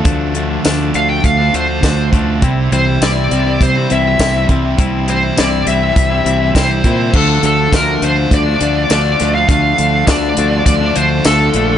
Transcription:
<<
  \new Staff \with { instrumentName = "Lead electric guitar" } { \time 4/4 \key d \minor \tempo 4 = 102 r4. f''16 g''16 f''8 c''4 r8 | r8 c''8 d''4 c''8 e''4 r8 | r8 c''8 d''8 e''4. c''4 | a'8 a'8 bes'8 c''8 d''4 d''8. f''16 |
f''4 d''4 d''8 c''8 a'4 | }
  \new Staff \with { instrumentName = "Clean electric guitar" } { \time 4/4 \key d \minor <d f a d'>8 <d f a d'>16 <f a d'>16 <d f a d'>8 <d f a d'>16 <f a d'>8 <f a d'>16 <d f a d'>16 <f a d'>16 <d f a d'>16 <f a d'>16 <d f a d'>8 | <c g c' e'>8 <c g c' e'>16 <g c' e'>16 <c g c' e'>8 <c g c' e'>16 <g c' e'>8 <g c' e'>16 <c g c' e'>16 <g c' e'>16 <c g c' e'>16 <g c' e'>16 <c g c' e'>8 | <c g c' e'>8 <c g c' e'>16 <g c' e'>16 <c g c' e'>8 <c g c' e'>16 <g c' e'>8 <g c' e'>16 <c g c' e'>16 <g c' e'>16 <c g c' e'>16 <g c' e'>16 <c g c' e'>8 | <d f a d'>8 <d f a d'>16 <f a d'>16 <d f a d'>8 <d f a d'>16 <f a d'>8 <f a d'>16 <d f a d'>8 <d f a d'>16 <f a d'>16 <d f a d'>16 <f a d'>16 |
<d f a d'>8 <d f a d'>16 <f a d'>16 <d f a d'>8 <d f a d'>16 <f a d'>8 <f a d'>16 <d f a d'>8 <d f a d'>16 <f a d'>16 <d f a d'>16 <f a d'>16 | }
  \new Staff \with { instrumentName = "Distorted electric guitar" } { \time 4/4 \key d \minor <d a f'>8 a8 a8 d'8 a8 d8 a8 f'8 | c8 e8 g8 c'8 g8 e8 g8 e'8 | c8 e8 g8 c'8 g8 e8 g8 e'8 | d8 d8 a8 f'8 d'8 d8 d'8 a8 |
d8 d8 a8 f'8 d'8 d8 d'8 a8 | }
  \new Staff \with { instrumentName = "Fingered electric bass" } { \clef bass \time 4/4 \key d \minor d,4 d,8 d,8 d,8 d,8 d,8 d,8 | c,8 c,8 c,8 c,8 c8 c,8 c,8 c,8 | c,4 c,8 c,8 c,8 c,8 c,8 bes,8 | d,8 d,8 d,8 d,8 d,8 d,8 d,8 d,8 |
d,8 d,8 d,8 d,8 d,8 d,8 d,8 bes,,8 | }
  \new DrumStaff \with { instrumentName = "Drums" } \drummode { \time 4/4 <hh bd>8 hh8 <hh sn tamb>8 hh8 <hh bd>8 hh8 <hh bd sn tamb>8 <hh bd>8 | <hh bd>8 hh8 <hh sn tamb>8 hh8 <hh bd>8 hh8 <hh bd sn tamb>8 <hh bd>8 | <hh bd>8 hh8 <hh sn tamb>8 hh8 <hh bd>8 hh8 <hh bd sn tamb>8 <hh bd>8 | <cymc bd>8 hh8 <hh bd sn tamb>8 hh8 <hh bd>8 hh8 <hh sn tamb>8 <hh sn>8 |
<hh bd>8 hh8 <hh bd sn tamb>8 hh8 <hh bd>8 hh8 <hh sn tamb>8 hh8 | }
>>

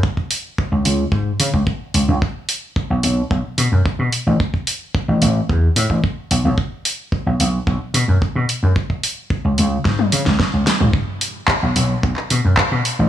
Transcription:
<<
  \new Staff \with { instrumentName = "Slap bass" } { \clef bass \time 4/4 \key cis \dorian \tempo 4 = 110 r4 r16 cis,16 cis,16 r16 gis,16 r16 cis16 cis,16 r8 cis,16 cis,16 | r4 r16 b,,16 b,,16 r16 b,,16 r16 b,16 fis,16 r16 b,16 r16 a,,16 | r4 r16 a,,16 a,,16 r16 e,16 r16 a,16 a,,16 r8 b,,16 b,,16 | r4 r16 b,,16 b,,16 r16 b,,16 r16 b,16 fis,16 r16 b,16 r16 fis,16 |
r4 r16 cis,16 cis,16 r16 gis,16 r16 cis16 cis,16 r16 cis,16 r16 cis,16 | r4 r16 b,,16 b,,16 r16 b,,16 r16 b,16 fis,16 r16 b,16 r16 a,,16 | }
  \new DrumStaff \with { instrumentName = "Drums" } \drummode { \time 4/4 bd16 bd16 hho8 bd8 hho8 bd8 hho16 bd16 bd8 hho8 | bd8 hho8 bd8 hho8 bd8 hho8 bd8 hho8 | bd16 bd16 hho8 bd8 hho8 bd8 hho16 bd16 bd8 hho8 | bd8 hho8 bd8 hho8 bd8 hho8 bd8 hho8 |
bd16 bd16 hho8 bd8 hho8 <bd sn>16 tommh16 hho16 <bd sn>16 <bd sn>8 <hho sn>16 toml16 | bd8 hho8 <hc bd>8 hho8 bd16 hc16 hho8 <hc bd>8 hho8 | }
>>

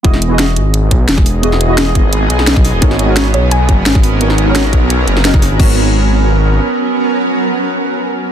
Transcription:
<<
  \new Staff \with { instrumentName = "Synth pluck" } { \time 4/4 \key gis \minor \tempo 4 = 173 r1 | r1 | r4. cis''8 gis''2~ | gis''2. r4 |
r1 | r1 | }
  \new Staff \with { instrumentName = "Synth stab" } { \time 4/4 \key gis \minor <b e' fis' gis' dis''>8. <b e' fis' gis' dis''>2.~ <b e' fis' gis' dis''>16 | <b e' fis' gis' dis''>8. <b e' fis' gis' dis''>2.~ <b e' fis' gis' dis''>16 | <b dis' fis' ais' cis''>8. <b dis' fis' ais' cis''>2.~ <b dis' fis' ais' cis''>16 | <b dis' fis' ais' cis''>8. <b dis' fis' ais' cis''>2~ <b dis' fis' ais' cis''>16 <b dis' fis' ais' dis''>4 |
<b dis' fis' ais' cis''>1~ | <b dis' fis' ais' cis''>1 | }
  \new Staff \with { instrumentName = "Ambient pad" } { \time 4/4 \key gis \minor << { <e gis' dis''>1~ | <e gis' dis''>1 | <fis cis' ais'>1~ | <fis cis' ais'>1 |
<fis b cis' ais'>1~ | <fis b cis' ais'>1 | } \\ { b1~ | b1~ | b1~ | b1 |
r1 | r1 | } >> }
  \new Staff \with { instrumentName = "Detuned saw bass" } { \clef bass \time 4/4 \key gis \minor e,,4. gis,,4 b,,8 e,,4~ | e,,4. gis,,4 b,,4~ b,,16 e,,16 | gis,,4. b,,4 fis,,8 gis,,4~ | gis,,4. b,,4 fis,,4~ fis,,16 gis,,16 |
gis,,2. r4 | r1 | }
  \new DrumStaff \with { instrumentName = "Drums" } \drummode { \time 4/4 <hh bd>16 sn16 hh8 <hh sn>8 hh8 hh8 <hh bd>8 <hh sn>16 <bd sn>16 hho8 | hh16 sn16 hh8 <hh sn>8 <hh bd>8 hh8 hh16 sn16 <hh sn>16 <bd sn>16 <hho sn>8 | <hh bd>16 sn16 hh8 <hh sn>8 hh8 hh8 <hh bd>8 <hh sn>16 <bd sn>16 hho8 | hh16 sn16 hh8 <hh sn>8 <hh bd>8 hh8 hh16 sn16 <hh sn>16 <bd sn>16 <hho sn>8 |
<cymc bd>4 r4 r4 r4 | r4 r4 r4 r4 | }
>>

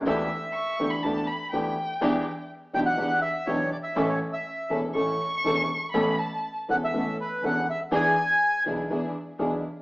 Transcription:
<<
  \new Staff \with { instrumentName = "Violin" } { \time 4/4 \key a \mixolydian \tempo 4 = 122 r4 cis'''8. b''16 a''8 b''8 g''4~ | g''4 r2. | r2 cis'''2 | b''8 a''8. r2 r8. |
r1 | }
  \new Staff \with { instrumentName = "Bandoneon" } { \time 4/4 \key a \mixolydian e''4. r2 r8 | r4. g''16 fis''8. e''8 cis''8 d''16 e''16~ | e''16 cis''8 e''4 r2 r16 | r4. fis''16 e''8. b'8 fis''8 e''8 |
gis''4. r2 r8 | }
  \new Staff \with { instrumentName = "String section" } { \time 4/4 \key a \mixolydian <b e' g'>8 r4 <b e' g'>8 <b e' g'>8 r8 <b e' g'>8 r8 | <d' e' g'>8 r4 <d' e' g'>8 <d' e' g'>8 r8 <d' e' g'>8 r8 | <cis' e' a'>8 r4 <cis' e' a'>8 <cis' e' a'>8 r8 <cis' e' a'>8 r8 | <b cis' a'>8 r4 <b cis' a'>8 <b cis' a'>8 r8 <b cis' a'>8 r8 |
<d' e' gis'>8 r4 <d' e' gis'>8 <d' e' gis'>8 r8 <d' e' gis'>8 r8 | }
  \new Staff \with { instrumentName = "Upright piano" } { \time 4/4 \key a \mixolydian <d, d e b d' g'>8 r4 <d, d e b d' g'>8 <d, d e b d' g'>8 r8 <d, d e b d' g'>8 r8 | <e, e b d' g'>8 r4 <b,, b, e b d' g'>8 <e, e b d' g'>8 r8 <b,, b, e b d' g'>8 r8 | <a,, a, e a cis' a'>8 r4 <e,, e, e a cis' a'>8 <a,, a, e a cis' a'>8 r8 <e,, e, e a cis' a'>8 r8 | <a,, a, e b cis' a'>8 r4 <e,, e, e b cis' a'>8 <a,, a, e b cis' a'>8 r8 <e,, e, e b cis' a'>8 r8 |
<e, e b d' gis'>8 r4 <b,, b, e b d' gis'>8 <e, e b d' gis'>8 r8 <b,, b, e b d' gis'>8 r8 | }
  \new Staff \with { instrumentName = "Upright bass" } { \clef bass \time 4/4 \key a \mixolydian d,8 r4 d,8 d,8 r8 d,8 r8 | e,8 r4 b,,8 e,8 r8 b,,8 r8 | a,,8 r4 e,,8 a,,8 r8 e,,8 r8 | a,,8 r4 e,,8 a,,8 r8 e,,8 r8 |
e,8 r4 b,,8 e,8 r8 b,,8 r8 | }
>>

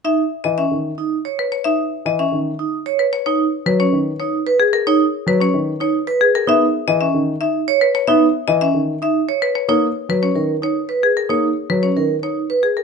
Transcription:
<<
  \new Staff \with { instrumentName = "Marimba" } { \time 3/4 \key cis \dorian \tempo 4 = 112 e''16 r8 dis''16 e''16 r4 r16 b'16 cis''16 | e''16 r8 dis''16 e''16 r4 r16 b'16 cis''16 | cis''16 r8 b'16 cis''16 r8 cis''16 r8 gis'16 ais'16 | cis''16 r8 b'16 cis''16 r8 cis''16 r8 gis'16 ais'16 |
e''16 r8 dis''16 e''16 r8 e''16 r8 b'16 cis''16 | e''16 r8 dis''16 e''16 r8 e''16 r8 b'16 cis''16 | cis''16 r8 b'16 cis''16 r8 cis''16 r8 gis'16 ais'16 | cis''16 r8 b'16 cis''16 r8 cis''16 r8 gis'16 ais'16 | }
  \new Staff \with { instrumentName = "Vibraphone" } { \time 3/4 \key cis \dorian dis'16 r8. cis'16 r8 dis'16 r16 cis''16 r8 | dis'16 r8. cis'16 r8 dis'16 r16 cis''16 r8 | dis'16 r8. cis'16 r8 dis'16 r16 b'16 r8 | dis'16 r8. cis'16 r8 dis'16 r16 b'16 r8 |
dis'16 r8. cis'16 r8 dis'16 r16 cis''16 r8 | dis'16 r8. cis'16 r8 dis'16 r16 cis''16 r8 | dis'16 r8. cis'16 ais'16 r16 dis'16 r16 b'16 r8 | dis'16 r8. cis'16 ais'16 r16 dis'16 r16 b'16 r8 | }
  \new Staff \with { instrumentName = "Grand piano" } { \clef bass \time 3/4 \key cis \dorian r8. e16 r16 dis16 r4. | r8. e16 r16 dis16 r4. | r8. fis16 r16 dis16 r4. | r8. fis16 r16 dis16 r4. |
b16 r8 e16 r16 dis16 r4. | b16 r8 e16 r16 dis16 r4. | ais16 r8 fis16 r16 dis16 r4. | ais16 r8 fis16 r16 dis16 r4. | }
>>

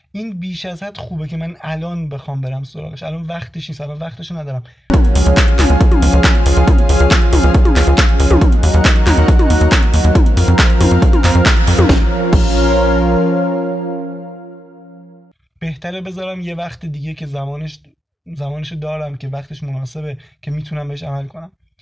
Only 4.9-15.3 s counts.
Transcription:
<<
  \new Staff \with { instrumentName = "Analog synth pad" } { \time 4/4 \key bes \minor \tempo 4 = 138 <f des' aes' f''>1~ | <f des' aes' f''>1 | <ges ees' bes' ges''>1 | <f c' bes' f''>1 |
<f des' bes' f''>1~ | <f des' bes' f''>1 | }
  \new Staff \with { instrumentName = "Analog synth bass" } { \clef bass \time 4/4 \key bes \minor r8 des,16 des,16 r8 des,16 des,16 r8 des,16 des,16 r8 des,16 des,16 | r8 des,16 des,16 r8 des,16 des,16 r8 des,16 des,16 r8 des,16 des,16 | r8 ees,16 ees,16 r8 ees,16 ees,16 r8 ees,16 ees,16 r8 ees,16 ees,16 | r8 f,16 f,16 r8 f,16 f,16 r8 f,16 f,16 r8 f,16 f,16 |
bes,,16 r8. bes,,2 r4 | r1 | }
  \new DrumStaff \with { instrumentName = "Drums" } \drummode { \time 4/4 <hh bd toml>16 hh16 hho16 hh16 <hc hh bd>16 hh16 <hc hho toml>16 hh16 <hh bd>16 <hh toml>16 hho16 hh16 <hc hh bd toml>16 hh16 hho16 hh16 | <hh bd toml>16 hh16 hho16 hh16 <hc hh bd>16 hh16 <hho toml>16 hh16 <hh bd>16 <hh toml>16 <hc hho>16 hh16 <hc hh bd>16 hh16 hho16 toml16 | <hh bd toml>16 hh16 hho16 hh16 <hc hh bd>16 hh16 <hc hho toml>16 hh16 <hh bd>16 <hh toml>16 hho16 hh16 <hc hh bd toml>16 hh16 hho16 hh16 | <hh bd toml>16 hh16 hho16 hh16 <hc hh bd>16 hh16 <hho toml>16 hh16 <hh bd>16 <hh toml>16 <hc hho>16 hh16 <hc hh bd>16 hh16 hho16 <hh toml>16 |
<bd sn>4 <cymc bd>4 r4 r4 | r4 r4 r4 r4 | }
>>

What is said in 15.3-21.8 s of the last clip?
بهتره بذارم یه وقت دیگه که زمانش زمانشو دارم که وقتش مناسبه که می‌تونم بهش عمل کنم.